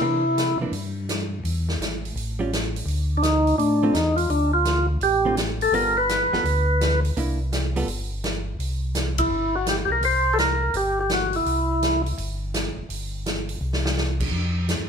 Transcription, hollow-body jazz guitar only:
0, 0, Header, 1, 2, 480
1, 0, Start_track
1, 0, Tempo, 357356
1, 27, Time_signature, 4, 2, 24, 8
1, 19992, End_track
2, 0, Start_track
2, 0, Title_t, "Hollow-body jazz guitar"
2, 0, Program_c, 0, 26
2, 18, Note_on_c, 0, 52, 49
2, 25, Note_on_c, 0, 58, 58
2, 36, Note_on_c, 0, 62, 59
2, 303, Note_off_c, 0, 52, 0
2, 307, Note_off_c, 0, 58, 0
2, 312, Note_off_c, 0, 62, 0
2, 822, Note_on_c, 0, 52, 46
2, 832, Note_on_c, 0, 58, 50
2, 845, Note_on_c, 0, 62, 56
2, 969, Note_off_c, 0, 52, 0
2, 974, Note_off_c, 0, 58, 0
2, 981, Note_off_c, 0, 62, 0
2, 3212, Note_on_c, 0, 55, 55
2, 3227, Note_on_c, 0, 65, 61
2, 3231, Note_on_c, 0, 61, 57
2, 3361, Note_off_c, 0, 55, 0
2, 3369, Note_off_c, 0, 65, 0
2, 3370, Note_off_c, 0, 61, 0
2, 5140, Note_on_c, 0, 50, 58
2, 5148, Note_on_c, 0, 60, 70
2, 5149, Note_on_c, 0, 57, 67
2, 5154, Note_on_c, 0, 65, 62
2, 5284, Note_off_c, 0, 50, 0
2, 5288, Note_off_c, 0, 57, 0
2, 5288, Note_off_c, 0, 60, 0
2, 5291, Note_off_c, 0, 65, 0
2, 7053, Note_on_c, 0, 50, 60
2, 7062, Note_on_c, 0, 57, 58
2, 7063, Note_on_c, 0, 60, 60
2, 7075, Note_on_c, 0, 65, 64
2, 7201, Note_off_c, 0, 50, 0
2, 7205, Note_off_c, 0, 57, 0
2, 7206, Note_off_c, 0, 60, 0
2, 7212, Note_off_c, 0, 65, 0
2, 7698, Note_on_c, 0, 55, 67
2, 7708, Note_on_c, 0, 59, 62
2, 7711, Note_on_c, 0, 65, 67
2, 7711, Note_on_c, 0, 69, 64
2, 7979, Note_off_c, 0, 55, 0
2, 7984, Note_off_c, 0, 59, 0
2, 7985, Note_off_c, 0, 65, 0
2, 7985, Note_off_c, 0, 69, 0
2, 8503, Note_on_c, 0, 55, 52
2, 8508, Note_on_c, 0, 59, 57
2, 8512, Note_on_c, 0, 65, 56
2, 8520, Note_on_c, 0, 69, 58
2, 8646, Note_off_c, 0, 55, 0
2, 8649, Note_off_c, 0, 59, 0
2, 8651, Note_off_c, 0, 65, 0
2, 8655, Note_off_c, 0, 69, 0
2, 9628, Note_on_c, 0, 58, 56
2, 9640, Note_on_c, 0, 62, 49
2, 9645, Note_on_c, 0, 64, 62
2, 9906, Note_off_c, 0, 58, 0
2, 9911, Note_off_c, 0, 62, 0
2, 9914, Note_off_c, 0, 64, 0
2, 10425, Note_on_c, 0, 55, 59
2, 10432, Note_on_c, 0, 59, 55
2, 10437, Note_on_c, 0, 65, 61
2, 10441, Note_on_c, 0, 69, 55
2, 10569, Note_off_c, 0, 55, 0
2, 10572, Note_off_c, 0, 59, 0
2, 10575, Note_off_c, 0, 65, 0
2, 10577, Note_off_c, 0, 69, 0
2, 19992, End_track
0, 0, End_of_file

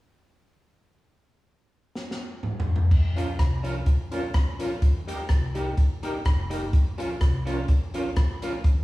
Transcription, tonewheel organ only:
0, 0, Header, 1, 2, 480
1, 0, Start_track
1, 0, Tempo, 478469
1, 993, Time_signature, 4, 2, 24, 8
1, 8863, End_track
2, 0, Start_track
2, 0, Title_t, "Tonewheel organ"
2, 0, Program_c, 0, 16
2, 3167, Note_on_c, 0, 61, 83
2, 3172, Note_on_c, 0, 65, 83
2, 3179, Note_on_c, 0, 70, 91
2, 3277, Note_off_c, 0, 61, 0
2, 3279, Note_off_c, 0, 65, 0
2, 3283, Note_off_c, 0, 70, 0
2, 3642, Note_on_c, 0, 61, 85
2, 3648, Note_on_c, 0, 65, 82
2, 3653, Note_on_c, 0, 70, 90
2, 3755, Note_off_c, 0, 61, 0
2, 3758, Note_off_c, 0, 65, 0
2, 3760, Note_off_c, 0, 70, 0
2, 4125, Note_on_c, 0, 61, 87
2, 4129, Note_on_c, 0, 65, 83
2, 4135, Note_on_c, 0, 70, 99
2, 4236, Note_off_c, 0, 61, 0
2, 4238, Note_off_c, 0, 65, 0
2, 4241, Note_off_c, 0, 70, 0
2, 4603, Note_on_c, 0, 61, 89
2, 4613, Note_on_c, 0, 65, 80
2, 4620, Note_on_c, 0, 70, 101
2, 4715, Note_off_c, 0, 61, 0
2, 4720, Note_off_c, 0, 65, 0
2, 4723, Note_off_c, 0, 70, 0
2, 5089, Note_on_c, 0, 63, 82
2, 5091, Note_on_c, 0, 67, 77
2, 5097, Note_on_c, 0, 70, 92
2, 5198, Note_off_c, 0, 63, 0
2, 5199, Note_off_c, 0, 67, 0
2, 5202, Note_off_c, 0, 70, 0
2, 5564, Note_on_c, 0, 63, 82
2, 5568, Note_on_c, 0, 67, 81
2, 5577, Note_on_c, 0, 70, 97
2, 5675, Note_off_c, 0, 63, 0
2, 5677, Note_off_c, 0, 67, 0
2, 5682, Note_off_c, 0, 70, 0
2, 6046, Note_on_c, 0, 63, 91
2, 6054, Note_on_c, 0, 67, 78
2, 6061, Note_on_c, 0, 70, 101
2, 6156, Note_off_c, 0, 63, 0
2, 6160, Note_off_c, 0, 67, 0
2, 6163, Note_off_c, 0, 70, 0
2, 6515, Note_on_c, 0, 63, 91
2, 6523, Note_on_c, 0, 67, 81
2, 6527, Note_on_c, 0, 70, 107
2, 6630, Note_off_c, 0, 63, 0
2, 6634, Note_off_c, 0, 67, 0
2, 6636, Note_off_c, 0, 70, 0
2, 7002, Note_on_c, 0, 61, 90
2, 7007, Note_on_c, 0, 65, 77
2, 7012, Note_on_c, 0, 70, 95
2, 7113, Note_off_c, 0, 61, 0
2, 7116, Note_off_c, 0, 65, 0
2, 7118, Note_off_c, 0, 70, 0
2, 7484, Note_on_c, 0, 61, 94
2, 7493, Note_on_c, 0, 65, 83
2, 7497, Note_on_c, 0, 70, 93
2, 7594, Note_off_c, 0, 61, 0
2, 7598, Note_off_c, 0, 65, 0
2, 7600, Note_off_c, 0, 70, 0
2, 7966, Note_on_c, 0, 61, 93
2, 7971, Note_on_c, 0, 65, 84
2, 7980, Note_on_c, 0, 70, 96
2, 8074, Note_off_c, 0, 61, 0
2, 8076, Note_off_c, 0, 65, 0
2, 8081, Note_off_c, 0, 70, 0
2, 8449, Note_on_c, 0, 61, 89
2, 8456, Note_on_c, 0, 65, 86
2, 8461, Note_on_c, 0, 70, 100
2, 8555, Note_off_c, 0, 61, 0
2, 8558, Note_off_c, 0, 65, 0
2, 8561, Note_off_c, 0, 70, 0
2, 8863, End_track
0, 0, End_of_file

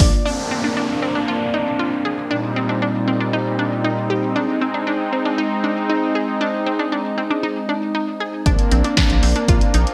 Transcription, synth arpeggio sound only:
0, 0, Header, 1, 2, 480
1, 0, Start_track
1, 0, Tempo, 512821
1, 239, Time_signature, 4, 2, 24, 8
1, 9301, End_track
2, 0, Start_track
2, 0, Title_t, "Synth arpeggio sound"
2, 0, Program_c, 0, 84
2, 238, Note_on_c, 0, 62, 95
2, 451, Note_off_c, 0, 62, 0
2, 479, Note_on_c, 0, 60, 83
2, 585, Note_off_c, 0, 60, 0
2, 599, Note_on_c, 0, 62, 75
2, 705, Note_off_c, 0, 62, 0
2, 718, Note_on_c, 0, 62, 83
2, 931, Note_off_c, 0, 62, 0
2, 959, Note_on_c, 0, 60, 79
2, 1065, Note_off_c, 0, 60, 0
2, 1079, Note_on_c, 0, 62, 76
2, 1185, Note_off_c, 0, 62, 0
2, 1200, Note_on_c, 0, 65, 90
2, 1412, Note_off_c, 0, 65, 0
2, 1440, Note_on_c, 0, 63, 84
2, 1652, Note_off_c, 0, 63, 0
2, 1679, Note_on_c, 0, 65, 82
2, 1891, Note_off_c, 0, 65, 0
2, 1919, Note_on_c, 0, 68, 81
2, 2131, Note_off_c, 0, 68, 0
2, 2159, Note_on_c, 0, 62, 94
2, 2372, Note_off_c, 0, 62, 0
2, 2399, Note_on_c, 0, 60, 82
2, 2505, Note_off_c, 0, 60, 0
2, 2519, Note_on_c, 0, 62, 74
2, 2625, Note_off_c, 0, 62, 0
2, 2640, Note_on_c, 0, 62, 83
2, 2852, Note_off_c, 0, 62, 0
2, 2880, Note_on_c, 0, 60, 82
2, 2986, Note_off_c, 0, 60, 0
2, 3000, Note_on_c, 0, 62, 74
2, 3106, Note_off_c, 0, 62, 0
2, 3120, Note_on_c, 0, 63, 85
2, 3332, Note_off_c, 0, 63, 0
2, 3360, Note_on_c, 0, 62, 81
2, 3572, Note_off_c, 0, 62, 0
2, 3598, Note_on_c, 0, 63, 84
2, 3811, Note_off_c, 0, 63, 0
2, 3838, Note_on_c, 0, 67, 80
2, 4051, Note_off_c, 0, 67, 0
2, 4078, Note_on_c, 0, 62, 92
2, 4291, Note_off_c, 0, 62, 0
2, 4319, Note_on_c, 0, 60, 81
2, 4425, Note_off_c, 0, 60, 0
2, 4438, Note_on_c, 0, 62, 76
2, 4545, Note_off_c, 0, 62, 0
2, 4558, Note_on_c, 0, 62, 86
2, 4771, Note_off_c, 0, 62, 0
2, 4798, Note_on_c, 0, 60, 78
2, 4905, Note_off_c, 0, 60, 0
2, 4918, Note_on_c, 0, 62, 79
2, 5025, Note_off_c, 0, 62, 0
2, 5038, Note_on_c, 0, 63, 88
2, 5251, Note_off_c, 0, 63, 0
2, 5278, Note_on_c, 0, 62, 80
2, 5491, Note_off_c, 0, 62, 0
2, 5518, Note_on_c, 0, 63, 82
2, 5731, Note_off_c, 0, 63, 0
2, 5758, Note_on_c, 0, 68, 81
2, 5971, Note_off_c, 0, 68, 0
2, 5998, Note_on_c, 0, 62, 95
2, 6211, Note_off_c, 0, 62, 0
2, 6238, Note_on_c, 0, 60, 84
2, 6345, Note_off_c, 0, 60, 0
2, 6358, Note_on_c, 0, 62, 78
2, 6465, Note_off_c, 0, 62, 0
2, 6479, Note_on_c, 0, 62, 83
2, 6691, Note_off_c, 0, 62, 0
2, 6718, Note_on_c, 0, 60, 79
2, 6825, Note_off_c, 0, 60, 0
2, 6838, Note_on_c, 0, 62, 76
2, 6944, Note_off_c, 0, 62, 0
2, 6957, Note_on_c, 0, 63, 90
2, 7171, Note_off_c, 0, 63, 0
2, 7197, Note_on_c, 0, 62, 81
2, 7411, Note_off_c, 0, 62, 0
2, 7438, Note_on_c, 0, 63, 82
2, 7651, Note_off_c, 0, 63, 0
2, 7679, Note_on_c, 0, 68, 80
2, 7891, Note_off_c, 0, 68, 0
2, 7918, Note_on_c, 0, 62, 95
2, 8131, Note_off_c, 0, 62, 0
2, 8159, Note_on_c, 0, 60, 79
2, 8265, Note_off_c, 0, 60, 0
2, 8278, Note_on_c, 0, 62, 78
2, 8385, Note_off_c, 0, 62, 0
2, 8399, Note_on_c, 0, 62, 87
2, 8611, Note_off_c, 0, 62, 0
2, 8639, Note_on_c, 0, 60, 76
2, 8746, Note_off_c, 0, 60, 0
2, 8759, Note_on_c, 0, 62, 76
2, 8866, Note_off_c, 0, 62, 0
2, 8880, Note_on_c, 0, 65, 89
2, 9092, Note_off_c, 0, 65, 0
2, 9119, Note_on_c, 0, 63, 81
2, 9301, Note_off_c, 0, 63, 0
2, 9301, End_track
0, 0, End_of_file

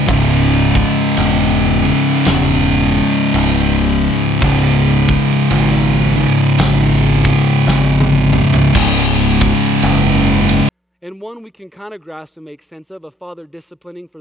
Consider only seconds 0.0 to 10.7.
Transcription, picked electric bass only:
0, 0, Header, 1, 2, 480
1, 0, Start_track
1, 0, Key_signature, 4, "minor"
1, 0, Tempo, 1083032
1, 39, Time_signature, 4, 2, 24, 8
1, 4737, End_track
2, 0, Start_track
2, 0, Title_t, "Picked electric bass"
2, 0, Program_c, 0, 34
2, 38, Note_on_c, 0, 25, 95
2, 363, Note_off_c, 0, 25, 0
2, 521, Note_on_c, 0, 28, 98
2, 845, Note_off_c, 0, 28, 0
2, 1004, Note_on_c, 0, 28, 96
2, 1328, Note_off_c, 0, 28, 0
2, 1481, Note_on_c, 0, 25, 90
2, 1805, Note_off_c, 0, 25, 0
2, 1959, Note_on_c, 0, 25, 87
2, 2284, Note_off_c, 0, 25, 0
2, 2442, Note_on_c, 0, 32, 93
2, 2766, Note_off_c, 0, 32, 0
2, 2921, Note_on_c, 0, 32, 93
2, 3245, Note_off_c, 0, 32, 0
2, 3400, Note_on_c, 0, 32, 81
2, 3724, Note_off_c, 0, 32, 0
2, 3880, Note_on_c, 0, 25, 99
2, 4216, Note_off_c, 0, 25, 0
2, 4358, Note_on_c, 0, 30, 106
2, 4695, Note_off_c, 0, 30, 0
2, 4737, End_track
0, 0, End_of_file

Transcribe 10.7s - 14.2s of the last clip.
And one we can kind of grasp and make sense of, a father disciplining for